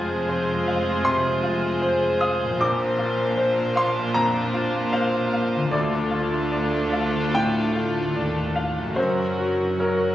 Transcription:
0.00 2.61 F1 medium
0.00 1.03 F2 medium
0.00 2.55 F2 soft
0.00 2.61 F2 medium
0.00 2.61 G#3 medium
0.00 2.46 C4 soft
0.00 0.53 F4 soft
0.00 2.51 F4 soft
0.00 2.61 F4 medium
0.00 2.57 G#4 medium
0.00 2.62 G#4 soft
0.00 5.69 C5 medium
0.00 1.02 G#5 medium
0.29 0.91 C5 soft
0.67 1.29 F5 soft
1.05 1.67 C3 soft
1.05 2.17 C6 medium
1.43 2.06 F4 soft
1.82 2.45 C5 soft
2.21 2.61 F5 soft
2.21 2.58 D#6 medium
2.43 5.67 A#2 medium
2.47 5.69 C4 soft
2.52 5.63 F4 soft
2.57 4.11 A#1 medium
2.57 5.74 A#4 soft
2.61 5.69 A#1 medium
2.61 5.69 A#2 medium
2.61 5.69 A#3 medium
2.61 5.72 D4 medium
2.61 5.69 F4 medium
2.61 3.73 D6 medium
2.98 3.61 F4 soft
3.37 4.00 C5 soft
3.76 4.38 F5 soft
3.76 4.13 C6 medium
4.14 4.78 F2 soft
4.14 4.89 A#5 medium
4.54 5.17 F4 soft
4.93 5.57 C5 soft
4.93 5.30 F5 medium
5.33 5.73 F5 soft
5.55 8.91 D3 soft
5.60 8.94 D4 soft
5.64 8.96 F4 soft
5.69 8.11 D2 medium
5.69 7.30 D2 soft
5.69 8.11 D2 medium
5.69 8.98 A4 soft
5.69 6.50 D5 medium
5.73 8.93 A3 medium
5.73 8.93 D4 medium
5.73 8.93 F4 medium
5.73 8.93 A4 medium
6.11 6.76 F4 soft
6.52 7.18 D5 soft
6.93 7.59 F5 soft
7.34 7.99 A2 soft
7.34 8.52 G5 medium
7.76 8.40 F4 soft
8.15 8.97 D#2 soft
8.15 8.80 D5 soft
8.56 8.94 F5 soft
8.79 10.14 F#2 soft
8.83 10.14 C#4 soft
8.88 10.14 F#4 soft
8.93 10.14 A#4 soft
8.93 9.78 A#4 soft
8.93 9.75 C5 medium
8.97 10.14 F#1 soft
8.97 10.14 F#2 soft
8.97 9.78 F#3 soft
8.97 9.80 C#4 soft
8.97 9.77 F#4 soft
9.38 10.04 F#4 soft
9.78 10.14 F#3 soft
9.78 10.14 C#4 soft
9.78 10.14 F#4 soft
9.78 10.14 A#4 soft
9.78 10.14 C#5 soft

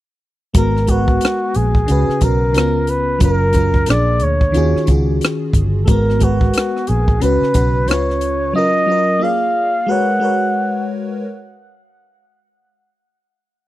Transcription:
0.54 1.18 G#1 medium
0.54 0.85 G#3 medium
0.54 0.87 F#4 medium
0.54 0.88 A#4 medium
0.54 0.91 A#4 medium
0.54 kick loud
0.54 closed hi-hat medium
0.58 0.88 B3 medium
0.77 cross-stick soft
0.86 1.87 G#3 medium
0.86 1.88 F#4 medium
0.86 1.58 F#4 medium
0.86 1.89 A#4 medium
0.86 kick medium
0.86 closed hi-hat medium
0.92 1.90 B4 medium
1.08 kick medium
1.21 closed hi-hat medium
1.25 cross-stick medium
1.54 1.86 A#1 medium
1.54 2.25 G#4 medium
1.54 closed hi-hat medium
1.75 kick medium
1.86 2.06 C#2 medium
1.86 2.18 C#3 medium
1.86 2.20 C#4 medium
1.86 2.21 F#4 medium
1.86 closed hi-hat medium
1.92 2.22 B4 medium
2.08 muted fingered electric bass stroke soft
2.08 cross-stick soft
2.20 2.56 B1 medium
2.20 2.52 C#3 medium
2.20 2.53 C#4 medium
2.20 2.55 F#4 medium
2.20 2.91 A#4 medium
2.20 kick medium
2.20 closed hi-hat medium
2.25 2.56 A#4 medium
2.53 3.18 C#2 medium
2.53 3.17 C#3 medium
2.53 3.18 C#4 medium
2.53 3.19 F4 medium
2.53 closed hi-hat medium
2.58 3.20 B3 medium
2.58 cross-stick medium
2.87 3.22 B4 medium
2.87 closed hi-hat medium
3.19 3.84 F#1 medium
3.19 3.51 F#3 medium
3.19 3.53 C#4 medium
3.19 3.53 F4 medium
3.19 kick loud
3.19 closed hi-hat medium
3.23 3.91 A#4 medium
3.23 3.54 A#4 medium
3.53 3.87 F#3 medium
3.53 3.88 C#4 medium
3.53 3.88 F4 medium
3.53 kick medium
3.53 closed hi-hat medium
3.57 3.89 A#4 medium
3.74 kick medium
3.86 4.23 A#1 medium
3.86 4.51 A#2 medium
3.86 4.51 A#3 soft
3.86 4.52 D4 medium
3.86 4.24 D5 medium
3.86 closed hi-hat medium
3.90 4.53 G#4 medium
3.90 cross-stick medium
4.20 4.52 D2 medium
4.20 4.89 C#5 medium
4.20 closed hi-hat medium
4.41 kick medium
4.52 4.85 D#3 medium
4.52 4.86 C#4 medium
4.52 4.86 F4 medium
4.52 4.87 F#4 medium
4.52 closed hi-hat medium
4.56 4.73 D#2 medium
4.56 4.88 G#4 medium
4.75 muted fingered electric bass stroke soft
4.75 cross-stick soft
4.86 5.18 C#2 medium
4.86 5.82 D#3 medium
4.86 5.83 C#4 medium
4.86 5.84 F4 medium
4.86 5.84 F#4 medium
4.86 kick medium
4.86 closed hi-hat medium
4.91 5.85 G#4 medium
5.21 cross-stick medium
5.21 closed hi-hat medium
5.53 5.85 G1 medium
5.53 kick medium
5.53 closed hi-hat medium
5.84 6.18 G#3 medium
5.84 6.19 F#4 medium
5.84 5.91 A4 medium
5.84 kick loud
5.84 closed hi-hat medium
5.89 6.51 G#1 medium
5.89 6.21 B3 medium
5.89 6.25 A#4 medium
5.89 6.20 A#4 medium
6.10 cross-stick soft
6.19 7.20 G#3 medium
6.19 7.21 F#4 medium
6.19 6.90 F#4 medium
6.19 7.22 A#4 medium
6.19 kick medium
6.19 closed hi-hat medium
6.24 7.23 B4 medium
6.41 kick medium
6.54 closed hi-hat medium
6.58 cross-stick medium
6.77 cross-stick soft
6.87 7.19 A#1 medium
6.87 7.24 G#4 medium
6.87 closed hi-hat medium
7.08 kick medium
7.20 7.39 C#2 medium
7.20 7.52 C#3 medium
7.20 7.53 C#4 medium
7.20 7.54 F#4 medium
7.20 7.91 B4 medium
7.20 closed hi-hat medium
7.25 7.55 B4 medium
7.42 muted fingered electric bass stroke soft
7.42 cross-stick soft
7.53 7.89 B1 medium
7.53 7.85 C#3 medium
7.53 7.87 C#4 medium
7.53 7.89 F#4 medium
7.53 kick medium
7.53 closed hi-hat medium
7.58 7.90 B4 medium
7.86 8.51 C#2 medium
7.86 8.51 C#3 medium
7.86 8.52 C#4 medium
7.86 8.53 F4 medium
7.86 8.55 C#5 medium
7.86 closed hi-hat medium
7.91 8.53 B4 medium
7.91 cross-stick loud
8.10 cross-stick soft
8.21 closed hi-hat medium
8.53 8.85 F#3 medium
8.53 8.86 C#4 medium
8.53 8.87 F4 medium
8.53 9.24 D#5 loud
8.58 8.88 A#4 medium
8.86 9.20 F#3 medium
8.86 9.21 C#4 medium
8.86 9.20 F4 medium
8.92 9.23 A#4 medium
9.19 9.84 A#3 medium
9.19 9.85 F4 medium
9.19 9.86 G#4 medium
9.19 9.91 F5 loud
9.24 9.87 D5 medium
9.86 10.18 G#3 medium
9.86 10.20 F#4 medium
9.86 10.20 A#4 medium
9.86 10.21 B4 medium
9.86 10.89 F#5 medium
9.92 10.22 C#5 medium
10.20 11.16 G#3 medium
10.20 11.17 F#4 medium
10.20 11.17 A#4 medium
10.20 11.18 B4 medium
10.24 11.18 C#5 medium

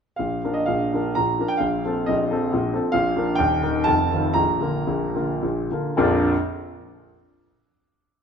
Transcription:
0.16 0.43 A#1 soft
0.16 0.42 A#2 soft
0.16 0.54 F5 medium
0.44 0.66 F3 soft
0.44 0.67 D4 soft
0.44 0.67 A#4 soft
0.54 0.67 D#5 medium
0.66 0.92 A#1 soft
0.66 0.92 A#2 soft
0.66 1.16 F5 medium
0.94 1.15 F3 soft
0.94 1.15 D4 soft
0.94 1.16 A#4 soft
1.15 1.39 A#1 soft
1.15 1.39 A#2 soft
1.15 1.50 A#5 medium
1.39 1.59 F3 soft
1.39 1.60 D4 soft
1.39 1.60 A#4 soft
1.48 1.61 G5 medium
1.57 1.83 A#1 soft
1.57 1.83 A#2 soft
1.57 2.06 F5 medium
1.85 2.06 F3 soft
1.85 2.06 C4 soft
1.85 2.06 A4 soft
2.06 2.32 A#1 soft
2.06 2.31 A#2 soft
2.06 2.75 D#5 medium
2.31 2.51 F3 soft
2.31 2.52 C4 soft
2.31 2.51 A4 soft
2.52 2.74 A#1 soft
2.52 2.75 A#2 soft
2.73 2.93 F3 soft
2.73 2.93 C4 soft
2.73 2.93 A4 soft
2.92 3.15 A#1 soft
2.92 3.15 A#2 medium
2.92 3.36 F5 medium
3.17 3.36 F3 soft
3.17 3.36 D4 soft
3.17 3.37 A#4 soft
3.35 3.61 D#1 medium
3.35 3.61 D#2 medium
3.35 3.85 G5 medium
3.62 3.84 D#3 soft
3.62 3.85 D#4 soft
3.62 3.85 A#4 soft
3.84 4.11 F1 medium
3.84 4.10 F2 medium
3.84 4.35 A5 medium
4.12 4.34 D#3 soft
4.12 4.34 C4 soft
4.12 4.35 F4 soft
4.34 4.61 A#1 soft
4.34 4.60 A#2 soft
4.34 5.42 A#5 medium
4.61 4.85 D3 soft
4.61 4.86 A#3 soft
4.61 4.85 F4 soft
4.87 5.15 A#1 soft
4.87 5.14 A#2 soft
5.15 5.40 D3 soft
5.15 5.40 A#3 soft
5.15 5.40 F4 soft
5.42 5.69 A#1 soft
5.42 5.69 A#2 soft
5.71 5.94 D3 soft
5.71 5.95 A#3 soft
5.71 5.95 F4 soft
5.97 6.24 A#1 medium
5.97 6.24 F2 medium
5.97 6.25 F3 medium
5.97 6.24 A#3 medium
5.97 6.25 D4 medium
5.97 6.25 F4 medium

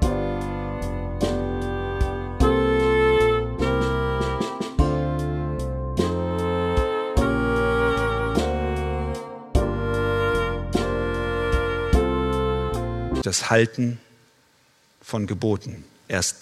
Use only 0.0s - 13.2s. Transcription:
0.02 0.77 G1 loud
0.02 1.18 G2 medium
0.02 0.89 B3 medium
0.02 1.18 B3 medium
0.02 0.89 D4 medium
0.02 1.19 D4 medium
0.02 0.89 F4 medium
0.02 0.78 F4 medium
0.02 0.90 G4 medium
0.02 0.09 C5 medium
0.02 kick loud
0.02 closed hi-hat loud
0.10 0.93 D5 medium
0.41 closed hi-hat medium
0.80 2.36 F1 medium
0.80 closed hi-hat medium
1.20 1.27 A3 medium
1.20 2.38 B3 medium
1.20 2.08 D4 medium
1.20 2.37 D4 medium
1.20 2.08 F4 medium
1.20 2.08 G4 medium
1.20 2.37 G4 loud
1.20 2.08 D5 medium
1.20 snare loud
1.20 closed hi-hat medium
1.26 2.11 B3 medium
1.61 closed hi-hat medium
2.01 kick loud
2.01 closed hi-hat medium
2.40 3.16 C2 loud
2.40 3.56 C3 medium
2.40 3.27 A#3 medium
2.40 3.27 C4 medium
2.40 3.28 F4 medium
2.40 3.45 F4 medium
2.40 3.28 G4 medium
2.40 3.45 A4 loud
2.40 3.28 C5 medium
2.40 kick loud
2.40 closed hi-hat loud
2.79 snare soft
2.79 closed hi-hat medium
3.20 3.56 A#1 medium
3.20 closed hi-hat medium
3.59 4.35 C2 medium
3.59 4.75 C3 medium
3.59 4.46 A#3 medium
3.59 4.46 C4 medium
3.59 4.47 E4 medium
3.59 4.76 E4 medium
3.59 4.47 G4 medium
3.59 4.76 G4 medium
3.59 4.50 A#4 loud
3.59 4.47 C5 medium
3.59 snare medium
3.80 snare medium
4.20 snare medium
4.40 snare loud
4.60 snare medium
4.78 5.54 D2 loud
4.78 5.94 D3 medium
4.78 5.65 A3 medium
4.78 5.66 C4 medium
4.78 5.66 D4 medium
4.78 5.66 F4 medium
4.78 5.66 C5 medium
4.78 kick loud
4.78 splash medium
4.83 5.96 A3 medium
4.83 5.96 C4 medium
4.83 5.56 F4 medium
5.19 closed hi-hat medium
5.58 5.94 C2 medium
5.58 closed hi-hat medium
5.97 6.73 F2 medium
5.97 6.84 A3 medium
5.97 6.85 C4 medium
5.97 6.85 D#4 medium
5.97 6.85 F4 medium
5.97 6.85 C5 medium
5.97 snare loud
5.97 closed hi-hat medium
6.02 7.15 C4 medium
6.02 7.15 D#4 medium
6.02 7.15 A4 loud
6.38 closed hi-hat medium
6.77 kick loud
6.77 closed hi-hat medium
7.15 7.92 A#1 loud
7.15 8.32 C#3 medium
7.15 8.03 A#3 medium
7.15 8.04 C#4 medium
7.15 8.04 F4 medium
7.15 8.04 G4 medium
7.15 8.04 C#5 medium
7.15 kick loud
7.15 closed hi-hat loud
7.20 8.34 C#4 medium
7.20 8.34 G4 loud
7.20 8.38 A#4 loud
7.56 closed hi-hat medium
7.96 8.35 A1 medium
7.96 closed hi-hat medium
8.35 9.11 D2 loud
8.35 9.52 D3 medium
8.35 9.23 A#3 medium
8.35 9.23 D4 medium
8.35 9.24 F#4 medium
8.35 9.24 C5 medium
8.35 9.23 F5 medium
8.35 snare loud
8.35 closed hi-hat medium
8.39 9.53 A#3 medium
8.39 9.53 C4 medium
8.39 9.23 F#4 loud
8.76 closed hi-hat soft
9.14 closed hi-hat medium
9.54 10.30 G1 loud
9.54 10.70 G2 medium
9.54 9.61 A3 medium
9.54 10.42 D4 medium
9.54 10.42 F4 medium
9.54 10.42 G4 medium
9.54 10.61 A#4 loud
9.54 10.43 D5 medium
9.54 kick loud
9.54 closed hi-hat loud
9.59 10.45 A#3 medium
9.59 10.60 D4 medium
9.59 10.61 F4 medium
9.94 closed hi-hat medium
10.33 11.89 F1 medium
10.33 closed hi-hat medium
10.73 11.61 A#3 medium
10.73 11.61 D4 medium
10.73 11.61 F4 medium
10.73 11.62 G4 medium
10.73 10.81 A#4 medium
10.73 snare loud
10.73 closed hi-hat medium
10.78 11.91 D4 medium
10.78 11.91 F4 medium
10.78 11.91 A#4 loud
10.82 11.65 C5 medium
11.14 closed hi-hat medium
11.52 kick loud
11.52 closed hi-hat medium
11.93 12.68 C2 loud
11.93 13.09 C3 medium
11.93 12.80 C4 medium
11.93 13.10 C4 medium
11.93 12.81 F4 medium
11.93 12.81 A4 medium
11.93 12.74 A4 loud
11.93 kick loud
11.93 closed hi-hat loud
11.97 12.73 F4 medium
12.32 closed hi-hat medium
12.72 13.09 A#1 medium
12.72 13.13 F4 medium
12.72 closed hi-hat medium
13.11 13.22 C2 loud
13.11 13.22 C3 medium
13.11 13.22 C4 medium
13.11 13.22 E4 medium
13.11 13.22 G4 medium
13.11 snare medium

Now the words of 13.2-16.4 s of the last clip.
das Halten von Geboten. Erst